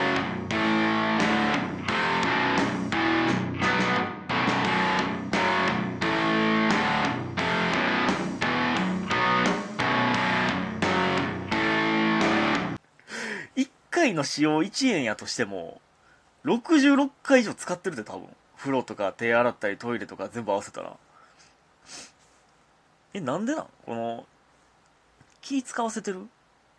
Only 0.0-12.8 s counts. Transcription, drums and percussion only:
0.16 kick
0.51 kick, open hi-hat
1.20 snare, open hi-hat
1.54 kick
1.89 kick, open hi-hat
2.23 kick
2.58 snare, open hi-hat
2.92 kick
3.28 snare
3.62 snare
3.79 snare
3.96 mid tom
4.29 floor tom
4.47 snare
4.65 kick, open hi-hat
4.99 kick
5.33 snare, open hi-hat
5.68 kick
6.02 kick, open hi-hat
6.71 snare, open hi-hat
7.05 kick
7.39 kick, open hi-hat
7.74 kick
8.09 snare, open hi-hat
8.42 kick
8.77 kick, open hi-hat
9.11 kick
9.46 snare, open hi-hat
9.80 kick
10.14 kick, open hi-hat
10.49 kick
10.82 snare, open hi-hat
11.18 kick
11.52 kick, open hi-hat
12.21 snare, open hi-hat
12.55 kick

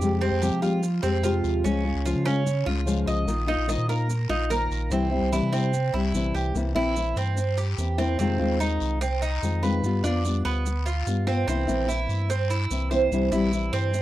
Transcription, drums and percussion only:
0.02 long guiro, maracas
0.42 short guiro, maracas
0.63 short guiro, maracas
0.83 long guiro, maracas
1.03 maracas
1.24 short guiro, maracas
1.44 short guiro, maracas
1.65 long guiro, maracas
2.06 short guiro, maracas
2.26 short guiro, maracas
2.46 long guiro, maracas
2.87 short guiro, maracas
3.08 short guiro, maracas
3.28 long guiro, maracas
3.69 short guiro, maracas
3.90 short guiro, maracas
4.10 long guiro, maracas
4.51 short guiro, maracas
4.71 short guiro, maracas
4.91 long guiro, maracas
5.33 short guiro, maracas
5.53 short guiro, maracas
5.73 long guiro, maracas
6.14 short guiro, maracas
6.35 short guiro, maracas
6.55 long guiro, maracas
6.96 short guiro, maracas
7.17 short guiro, maracas
7.37 long guiro, maracas
7.57 maracas
7.78 short guiro, maracas
7.99 short guiro, maracas
8.19 long guiro, maracas
8.60 short guiro, maracas
8.80 short guiro, maracas
9.01 long guiro, maracas
9.22 maracas
9.43 short guiro, maracas
9.63 short guiro, maracas
9.84 long guiro, maracas
10.04 maracas
10.25 short guiro, maracas
10.46 short guiro, maracas
10.66 long guiro, maracas
10.87 maracas
11.07 short guiro, maracas
11.28 short guiro, maracas
11.48 long guiro, maracas
11.69 maracas
11.89 short guiro, maracas
12.09 short guiro, maracas
12.30 long guiro, maracas
12.50 maracas
12.71 short guiro, maracas
12.91 short guiro, maracas
13.12 long guiro, maracas
13.32 maracas
13.53 short guiro, maracas
13.73 short guiro, maracas
13.94 long guiro, maracas

